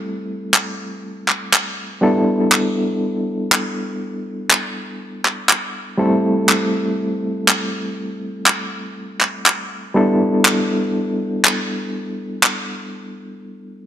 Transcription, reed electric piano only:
X:1
M:4/4
L:1/8
Q:"Swing 16ths" 1/4=121
K:Gmix
V:1 name="Reed electric piano"
[G,A,CEA]8 | [G,B,DEA]8- | [G,B,DEA]8 | [G,A,CEA]8- |
[G,A,CEA]8 | [G,B,DEA]8- | [G,B,DEA]8 |]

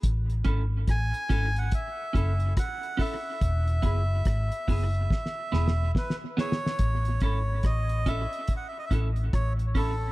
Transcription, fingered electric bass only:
X:1
M:4/4
L:1/16
Q:"Swing 16ths" 1/4=71
K:Alyd
V:1 name="Fingered electric bass" clef=bass
A,,,2 G,,,2 A,,, z G,,,2 z2 F,,,2 z4 | E,,,2 F,,,2 G,,, z F,,,2 z2 E,,,2 z4 | A,,,2 G,,,2 A,,,3 z3 A,,,2 A,,,4 |]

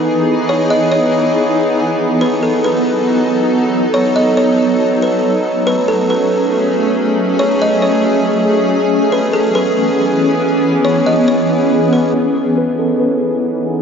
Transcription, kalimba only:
X:1
M:4/4
L:1/8
Q:1/4=139
K:F#dor
V:1 name="Kalimba"
z2 c d c4 | z2 B A B4 | z2 c d c3 B | z2 B A B4 |
z2 c d c4 | z2 B A B4 | z2 c d c3 B | z2 B A B4 |]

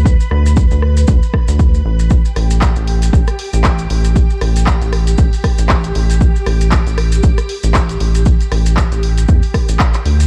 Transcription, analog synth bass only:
X:1
M:4/4
L:1/16
Q:"Swing 16ths" 1/4=117
K:Am
V:1 name="Analog synth bass" clef=bass
D,, z D,,3 D,,3 D,, z2 D,,3 A,,,2- | A,,, z A,,,3 A,,,3 A,,, z2 A,,,3 A,,,2- | A,,, z A,,,3 A,,,3 A,,, z2 A,,,3 A,,,2- | A,,, z A,,,3 A,,,3 A,,, z2 A,,,3 A,,,2- |
A,,, z A,,,3 A,,,3 E,, z2 A,,, z2 D,,2 |]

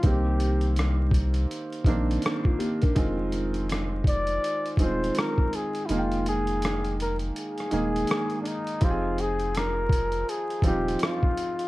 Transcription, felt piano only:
X:1
M:4/4
L:1/16
Q:"Swing 16ths" 1/4=82
K:Fdor
V:1 name="Felt piano"
[E,B,CG]6- [E,B,CG] z3 [E,B,CD]6 | [E,A,CF]6- [E,A,CF] z3 [E,A,CF]6 | [E,A,B,Fg]6- [E,A,B,Fg] z3 [E,A,B,A]6 | [F,CEGA]6- [F,CEGA] z3 [F,CEF]6 |]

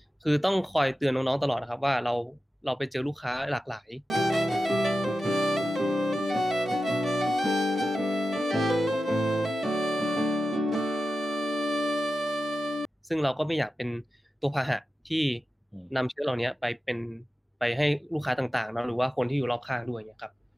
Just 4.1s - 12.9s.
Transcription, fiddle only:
X:1
M:6/8
L:1/8
Q:3/8=110
K:Dmix
V:1 name="Fiddle"
g e f e d c | d2 e c2 d | f e f e d f | g2 g e2 d |
G B c c2 e | d4- d z | d6- | d6 |]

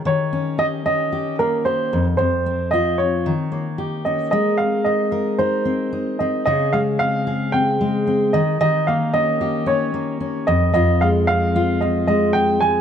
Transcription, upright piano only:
X:1
M:4/4
L:1/16
Q:"Swing 16ths" 1/4=112
K:Ab
V:1 name="Upright piano"
d4 e2 e4 B2 c3 z | c4 e2 d6 z2 e2 | e2 f2 e4 c6 e2 | e2 f2 f4 g6 e2 |
e2 f2 e4 d6 e2 | e2 f2 f4 e2 e2 g2 a2 |]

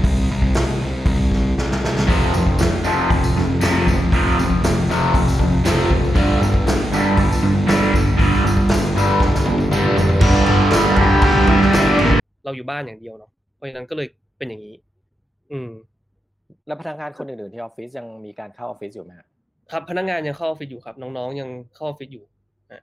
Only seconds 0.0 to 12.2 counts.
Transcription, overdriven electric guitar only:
X:1
M:4/4
L:1/8
Q:1/4=118
K:Flyd
V:1 name="Overdriven electric guitar" clef=bass
z8 | [F,,C,F,] [F,,C,] [F,,C,] [F,,C,F,] [F,,C,] [F,,C,] [F,,C,F,] [F,,C,] | [F,,C,F,] [F,,C,] [F,,C,] [F,,C,F,] [F,,C,] [F,,C,] [F,,C,F,] [F,,C,] | [G,,D,G,] [G,,D,] [G,,D,] [G,,D,G,] [G,,D,] [G,,D,] [G,,D,G,] [G,,D,] |
[G,,D,G,] [G,,D,] [G,,D,] [G,,D,G,] [G,,D,] [G,,D,] [G,,D,G,] [G,,D,] | [G,,D,G,] [G,,D,G,] [G,,D,G,] [G,,D,G,] [G,,D,G,] [G,,D,G,] [G,,D,G,] [G,,D,G,] |]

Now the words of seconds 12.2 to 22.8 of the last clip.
เราอยู่บ้านอย่างเดียวเนาะ เพราะฉะนั้นก็เลยเป็นอย่างนี้อืมแล้วพนักงานคนอื่นๆที่ออฟฟิศยังมีการเข้าออฟฟิศอยู่ไหมครับ พนักงานยังเข้าออฟฟิศอยู่ครับ น้องๆยังเข้าออฟฟิศอยู่